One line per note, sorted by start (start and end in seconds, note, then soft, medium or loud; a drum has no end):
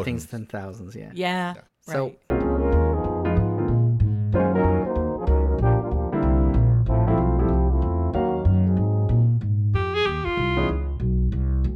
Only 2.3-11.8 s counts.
2.30 2.70 G#3 medium
2.30 2.70 A#3 medium
2.30 2.70 C4 medium
2.30 2.70 C#4 medium
2.30 2.70 F4 medium
2.39 2.71 C#2 medium
2.39 2.60 F3 medium
2.39 2.60 C4 medium
2.39 2.57 C#4 medium
2.39 2.60 G#4 loud
2.58 2.91 G#3 loud
2.58 2.91 C#4 medium
2.58 2.92 F4 loud
2.58 2.92 A#4 loud
2.72 3.03 D#2 loud
2.93 3.25 F3 medium
2.93 3.24 B3 medium
2.93 3.24 D#4 medium
2.93 3.25 G#4 loud
3.04 3.35 F2 medium
3.24 3.35 F3 medium
3.24 3.35 G#3 medium
3.24 3.89 G#3 medium
3.24 3.35 B3 medium
3.24 3.68 B3 medium
3.24 3.35 D#4 medium
3.24 3.68 D#4 medium
3.24 3.35 F4 medium
3.24 3.89 F4 medium
3.37 3.67 G#2 medium
3.58 3.67 D3 medium
3.58 3.67 G#3 soft
3.58 3.68 A#3 medium
3.58 3.68 C4 medium
3.58 3.68 F4 medium
3.68 3.99 A#2 medium
4.00 4.31 G#2 medium
4.32 4.63 F#2 medium
4.32 4.81 D#3 medium
4.32 4.81 F#3 medium
4.32 4.52 G#3 loud
4.32 4.81 A#3 medium
4.32 4.81 C#4 medium
4.32 4.52 C#4 loud
4.32 4.52 F4 medium
4.32 4.81 F4 medium
4.32 4.52 C5 loud
4.54 4.83 F#3 loud
4.54 4.83 C#4 medium
4.54 4.83 D#4 loud
4.54 4.83 A#4 loud
4.64 4.82 F2 medium
4.84 5.14 A#3 medium
4.84 5.14 D#4 medium
4.84 5.14 F#4 medium
4.84 5.14 C5 loud
4.84 muted upright bass stroke soft
4.95 5.14 D#2 medium
5.15 5.28 A#3 medium
5.15 5.28 G#4 loud
5.15 muted upright bass stroke soft
5.19 5.29 F3 medium
5.19 5.26 C#4 medium
5.27 5.58 C#2 loud
5.27 5.46 F#3 medium
5.27 5.46 C#4 medium
5.27 5.46 D#4 medium
5.27 5.46 A#4 medium
5.48 5.58 F#3 medium
5.48 5.59 C#4 medium
5.48 5.59 D#4 medium
5.48 5.59 A#4 medium
5.58 5.77 A#1 medium
5.58 5.79 F3 medium
5.58 5.79 A#3 medium
5.58 5.79 D4 loud
5.58 5.79 G4 loud
5.79 5.92 G3 medium
5.79 5.91 A#3 medium
5.79 5.91 D4 medium
5.79 5.91 F4 loud
5.79 muted upright bass stroke soft
5.91 6.10 D2 medium
5.91 6.12 F3 medium
5.91 6.12 A#3 medium
5.91 6.12 D4 medium
5.91 6.12 G4 medium
6.12 6.53 D3 medium
6.12 6.53 G3 medium
6.12 6.72 G3 medium
6.12 6.53 A#3 medium
6.12 6.72 A#3 medium
6.12 6.53 C4 medium
6.12 6.72 C4 medium
6.12 6.53 E4 medium
6.12 6.72 E4 medium
6.12 muted upright bass stroke soft
6.22 6.53 C2 medium
6.54 6.85 A#1 medium
6.86 7.17 A1 medium
6.86 7.06 F3 medium
6.86 7.06 A3 medium
6.86 7.05 C4 medium
6.86 7.06 E4 loud
7.06 7.17 F3 medium
7.06 7.17 G3 medium
7.06 7.39 A3 medium
7.06 7.17 A3 medium
7.06 7.37 C4 medium
7.06 7.18 C4 medium
7.06 7.38 E4 medium
7.06 7.18 E4 medium
7.06 7.39 F4 medium
7.17 7.48 B1 medium
7.38 7.49 F3 medium
7.38 7.71 F3 medium
7.38 7.49 G3 soft
7.38 7.49 A3 medium
7.38 7.69 C4 medium
7.38 7.50 C4 medium
7.38 7.49 E4 medium
7.38 7.69 E4 medium
7.38 7.71 G4 loud
7.48 7.80 C2 medium
7.70 8.14 A3 medium
7.70 8.14 C4 medium
7.70 8.14 E4 medium
7.70 8.14 F4 medium
7.82 8.13 E2 medium
8.13 8.44 D#2 medium
8.13 8.43 D#3 medium
8.13 8.62 D#3 medium
8.13 8.62 F#3 soft
8.13 8.44 A#3 medium
8.13 8.62 A#3 soft
8.13 8.43 C#4 medium
8.13 8.62 C#4 soft
8.13 8.43 F#4 loud
8.13 8.62 F5 medium
8.45 8.76 F#2 medium
8.65 9.25 F#3 medium
8.65 9.25 C4 medium
8.65 9.25 D#4 medium
8.65 9.25 G#4 medium
8.77 9.08 G#2 medium
9.09 9.40 A#2 medium
9.41 9.72 G#2 medium
9.73 10.04 F2 medium
9.73 9.96 G4 medium
9.94 10.07 G#4 loud
10.05 10.24 D#2 medium
10.05 10.26 G4 medium
10.25 10.68 F4 medium
10.25 muted upright bass stroke soft
10.37 10.68 C2 medium
10.57 10.67 E3 medium
10.57 10.67 B3 medium
10.57 10.67 C#4 medium
10.57 10.67 D#4 medium
10.57 10.68 G#4 medium
10.69 10.99 C#2 medium
11.00 11.31 B1 medium
11.32 11.63 C2 medium
11.64 11.75 D2 loud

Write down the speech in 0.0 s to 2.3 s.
everything's ten thousands. Yeah. Yeah. So right.